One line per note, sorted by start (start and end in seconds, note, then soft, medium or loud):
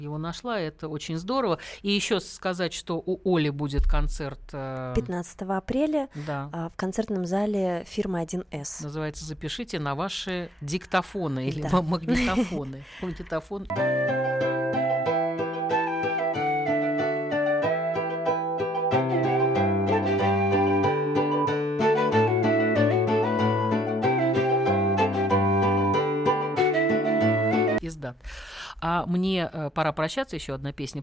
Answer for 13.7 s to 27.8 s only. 13.75 15.01 C3 medium
13.75 14.07 E4 medium
13.75 14.08 G4 medium
13.75 14.07 C5 medium
13.75 14.11 D5 medium
13.75 14.06 E5 medium
13.75 14.07 G5 medium
14.07 14.40 C4 soft
14.07 14.24 E4 medium
14.07 14.24 C5 medium
14.07 14.73 C5 medium
14.07 14.24 E5 soft
14.07 14.23 G5 medium
14.24 14.40 E4 soft
14.24 14.40 C5 soft
14.24 14.40 G5 soft
14.40 14.72 E4 medium
14.40 14.73 G4 medium
14.40 14.72 C5 medium
14.40 14.71 E5 medium
14.40 14.73 G5 medium
14.73 15.04 C4 medium
14.73 14.89 E4 medium
14.73 14.89 C5 medium
14.73 14.89 E5 soft
14.73 15.34 E5 medium
14.73 14.88 G5 medium
14.89 15.05 E4 soft
14.89 15.05 C5 soft
14.89 15.05 G5 soft
15.05 16.31 E3 medium
15.05 15.37 E4 medium
15.05 15.38 G4 medium
15.05 15.37 B4 medium
15.05 15.37 E5 medium
15.05 15.38 G5 medium
15.38 15.54 E4 medium
15.38 15.69 G4 soft
15.38 15.53 B4 medium
15.38 15.54 E5 medium
15.38 15.52 G5 medium
15.53 15.69 E4 soft
15.53 15.69 B4 soft
15.53 15.69 G5 soft
15.69 16.02 E4 medium
15.69 16.02 G4 medium
15.69 16.02 B4 medium
15.69 16.01 B4 medium
15.69 16.01 E5 medium
15.69 16.02 G5 medium
15.69 15.88 A5 loud
15.87 16.20 G5 medium
16.03 16.18 E4 medium
16.03 16.34 G4 medium
16.03 16.18 B4 medium
16.03 16.18 E5 medium
16.03 16.17 G5 medium
16.18 16.35 E4 soft
16.18 16.33 B4 soft
16.18 16.34 E5 medium
16.18 16.34 G5 soft
16.33 17.60 D3 medium
16.33 16.64 A4 medium
16.33 16.65 D5 medium
16.33 16.67 F#5 loud
16.33 16.66 F#5 medium
16.66 16.98 D4 medium
16.66 16.82 A4 soft
16.66 16.82 D5 medium
16.66 17.33 E5 medium
16.66 16.81 F#5 medium
16.82 16.97 D5 soft
16.82 16.98 F#5 soft
16.98 17.30 F#4 medium
16.98 17.29 A4 medium
16.98 17.30 D5 medium
16.98 17.30 F#5 medium
17.30 17.63 D4 medium
17.30 17.47 A4 soft
17.30 17.65 D5 medium
17.30 17.46 D5 medium
17.30 17.45 F#5 medium
17.46 17.62 D5 soft
17.46 17.62 F#5 soft
17.62 18.88 E3 medium
17.62 17.93 E4 medium
17.62 17.95 G4 medium
17.62 17.94 B4 medium
17.62 17.93 E5 medium
17.62 18.28 E5 medium
17.62 17.94 G5 medium
17.94 18.10 E4 medium
17.94 18.27 G4 soft
17.94 18.09 B4 medium
17.94 18.11 E5 medium
17.94 18.09 G5 medium
18.10 18.25 E4 soft
18.10 18.25 B4 soft
18.10 18.25 G5 soft
18.25 18.57 E4 medium
18.25 18.58 G4 medium
18.25 18.58 B4 medium
18.25 18.59 B4 medium
18.25 18.57 E5 medium
18.25 18.58 G5 medium
18.58 18.75 E4 medium
18.58 18.91 G4 medium
18.58 18.74 B4 medium
18.58 18.75 E5 medium
18.58 18.73 G5 medium
18.75 18.90 E4 soft
18.75 18.91 B4 soft
18.75 18.91 G5 soft
18.91 19.54 C3 medium
18.91 19.22 E4 medium
18.91 19.23 G4 medium
18.91 18.99 G4 medium
18.91 19.23 C5 medium
18.91 19.22 E5 medium
18.91 19.23 G5 medium
18.91 18.99 G5 medium
19.09 19.24 E4 medium
19.09 19.23 E5 medium
19.23 19.75 C4 soft
19.23 19.39 E4 medium
19.23 19.75 E4 soft
19.23 19.76 G4 medium
19.23 19.85 G4 medium
19.23 19.39 C5 medium
19.23 19.39 E5 medium
19.23 19.38 G5 medium
19.23 19.85 G5 medium
19.40 19.54 E4 soft
19.40 19.55 C5 soft
19.40 19.54 G5 soft
19.55 20.18 G2 medium
19.55 19.86 E4 medium
19.55 19.87 G4 medium
19.55 19.86 C5 medium
19.55 19.85 E5 medium
19.55 19.86 G5 medium
19.86 20.13 C4 medium
19.86 20.03 E4 medium
19.86 20.14 E4 soft
19.86 20.14 G4 medium
19.86 19.96 A4 medium
19.86 20.02 C5 medium
19.86 20.03 E5 medium
19.86 20.01 G5 medium
19.91 19.97 A5 loud
20.03 20.18 E4 soft
20.03 20.20 G4 medium
20.03 20.19 C5 soft
20.03 20.17 G5 soft
20.03 20.20 G5 medium
20.18 20.82 G2 medium
20.18 20.51 G4 medium
20.18 20.50 B4 medium
20.18 20.50 D5 medium
20.18 20.49 G5 medium
20.18 21.13 G5 medium
20.18 20.51 B5 medium
20.23 21.13 G4 medium
20.51 21.03 B3 soft
20.51 21.03 D4 soft
20.51 21.03 G4 medium
20.51 20.67 B4 medium
20.51 20.67 D5 medium
20.51 20.67 G5 medium
20.51 20.65 B5 medium
20.67 20.82 B4 soft
20.67 20.83 D5 soft
20.67 20.83 B5 soft
20.83 21.46 D3 medium
20.83 21.15 G4 medium
20.83 21.15 B4 medium
20.83 21.15 D5 medium
20.83 21.14 G5 medium
20.83 21.15 B5 medium
21.15 21.41 B3 medium
21.15 21.41 D4 soft
21.15 21.42 G4 medium
21.15 21.32 B4 medium
21.15 21.31 D5 medium
21.15 21.31 G5 medium
21.15 21.30 B5 medium
21.31 21.48 B4 soft
21.31 21.47 D5 soft
21.31 21.47 B5 medium
21.47 22.09 D3 medium
21.47 21.79 A4 medium
21.47 21.79 D5 medium
21.47 21.80 F#5 medium
21.79 22.30 A3 soft
21.79 22.31 D4 soft
21.79 22.31 F#4 medium
21.79 21.96 A4 medium
21.79 21.95 A4 medium
21.79 21.96 D5 medium
21.79 21.94 F#5 medium
21.79 21.95 A5 medium
21.95 22.11 B4 medium
21.95 22.11 D5 soft
21.95 22.11 F#5 soft
21.95 22.11 B5 medium
22.11 22.74 A2 medium
22.11 22.42 A4 medium
22.11 22.30 A4 medium
22.11 22.43 D5 medium
22.11 22.44 F#5 medium
22.11 22.29 A5 loud
22.27 22.45 F#4 medium
22.27 22.44 F#5 medium
22.42 22.94 A3 medium
22.42 22.95 D4 soft
22.42 22.76 E4 medium
22.42 22.95 F#4 medium
22.42 22.59 A4 medium
22.42 22.60 D5 medium
22.42 22.77 E5 medium
22.42 22.59 F#5 medium
22.60 22.75 D5 soft
22.60 22.76 F#5 soft
22.75 23.37 A2 medium
22.75 22.91 D4 medium
22.75 23.06 A4 medium
22.75 22.92 D5 medium
22.75 23.06 D5 medium
22.75 23.07 F#5 medium
22.90 23.07 F#4 medium
22.90 23.07 F#5 medium
23.07 23.58 A3 medium
23.07 23.58 D4 soft
23.07 23.59 F#4 medium
23.07 23.23 A4 medium
23.07 23.25 A4 medium
23.07 23.23 D5 medium
23.07 23.21 F#5 medium
23.07 23.25 A5 medium
23.23 23.71 B4 medium
23.23 23.38 D5 soft
23.23 23.39 F#5 soft
23.23 23.71 B5 medium
23.39 24.01 A2 medium
23.39 23.70 A4 medium
23.39 23.71 D5 medium
23.39 23.71 F#5 medium
23.71 23.96 A3 soft
23.71 23.97 D4 soft
23.71 23.97 F#4 medium
23.71 23.87 A4 medium
23.71 23.87 D5 medium
23.71 23.85 F#5 medium
23.87 24.03 D5 soft
23.87 24.03 F#5 soft
24.01 24.65 C3 medium
24.01 24.33 E4 medium
24.01 24.34 G4 medium
24.01 24.21 G4 medium
24.01 24.33 C5 medium
24.01 24.32 E5 medium
24.01 24.20 G5 medium
24.01 24.34 G5 medium
24.18 24.33 E4 medium
24.18 24.33 E5 medium
24.33 24.86 C4 soft
24.33 24.50 E4 medium
24.33 24.86 E4 soft
24.33 24.94 G4 medium
24.33 24.87 G4 medium
24.33 24.49 C5 medium
24.33 24.50 E5 medium
24.33 24.94 G5 medium
24.33 24.48 G5 medium
24.49 24.65 E4 soft
24.49 24.65 C5 soft
24.49 24.65 G5 medium
24.65 25.29 G2 medium
24.65 24.96 E4 medium
24.65 24.98 G4 medium
24.65 24.97 C5 medium
24.65 24.95 E5 medium
24.65 24.97 G5 medium
24.97 25.24 C4 soft
24.97 25.14 E4 medium
24.97 25.24 E4 soft
24.97 25.25 G4 medium
24.97 25.04 A4 medium
24.97 25.12 C5 medium
24.97 25.13 E5 medium
24.97 25.12 G5 medium
24.97 25.03 A5 loud
25.13 25.30 E4 soft
25.13 25.29 G4 medium
25.13 25.30 C5 soft
25.13 25.28 G5 medium
25.29 25.92 G2 medium
25.29 25.62 G4 medium
25.29 26.21 G4 medium
25.29 25.61 B4 medium
25.29 25.61 D5 medium
25.29 26.21 G5 medium
25.29 25.60 G5 medium
25.29 25.62 B5 medium
25.62 26.13 B3 soft
25.62 26.13 D4 soft
25.62 26.13 G4 medium
25.62 25.77 B4 medium
25.62 25.77 D5 medium
25.62 25.78 G5 medium
25.62 25.76 B5 medium
25.77 25.93 B4 soft
25.77 25.93 D5 soft
25.77 25.93 B5 soft
25.93 26.55 D3 medium
25.93 26.25 G4 medium
25.93 26.25 B4 medium
25.93 26.25 D5 medium
25.93 26.24 G5 medium
25.93 26.26 B5 medium
26.25 26.51 B3 medium
26.25 26.51 D4 soft
26.25 26.51 G4 medium
26.25 26.41 B4 medium
26.25 26.41 D5 medium
26.25 26.41 G5 medium
26.25 26.40 B5 medium
26.41 26.58 B4 soft
26.41 26.57 D5 soft
26.41 26.57 B5 soft
26.56 27.19 D3 medium
26.56 26.72 F#4 medium
26.56 26.88 A4 medium
26.56 26.89 D5 medium
26.56 26.71 F#5 loud
26.56 26.90 F#5 medium
26.73 27.03 E4 medium
26.73 27.02 E5 medium
26.89 27.40 A3 medium
26.89 27.40 D4 soft
26.89 27.40 F#4 medium
26.89 27.05 A4 medium
26.89 27.05 D5 medium
26.89 27.04 F#5 medium
27.03 27.55 E4 medium
27.03 27.20 D5 soft
27.03 27.52 E5 loud
27.03 27.21 F#5 soft
27.21 27.78 A2 medium
27.21 27.51 A4 medium
27.21 27.51 D5 medium
27.21 27.52 F#5 medium
27.51 27.78 A3 soft
27.51 27.78 D4 soft
27.51 27.78 F#4 medium
27.51 27.70 F#4 medium
27.51 27.68 A4 medium
27.51 27.67 D5 medium
27.51 27.68 F#5 loud
27.51 27.66 F#5 medium
27.67 27.78 E4 medium
27.67 27.78 D5 soft
27.67 27.78 D#5 medium
27.67 27.78 F#5 soft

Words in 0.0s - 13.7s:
его нашла, это очень здорово. И еще сказать, что у Оли будет концерт. э, 15 апреля Да. в концертном зале фирмы 1С. Называется «Запишите на ваши диктофоны или Да. ма- магнитофоны». Магнитофон